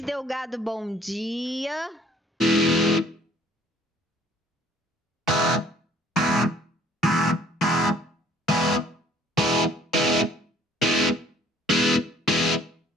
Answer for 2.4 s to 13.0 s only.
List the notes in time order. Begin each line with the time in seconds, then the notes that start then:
Already playing: E3 G#3 B3 E4
5.28 E3 G#3 B3 E4
6.16 E3 G#3 B3 E4
7.03 E3 G#3 B3 E4
7.61 E3 G#3 B3 E4
8.49 E3 G#3 B3 E4
9.38 E3 G#3 B3 E4
9.94 E3 G#3 B3 E4
10.82 E3 G#3 B3 E4
11.70 E3 G#3 B3 E4
12.28 E3 G#3 B3 E4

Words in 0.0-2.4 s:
Delgado, bom dia.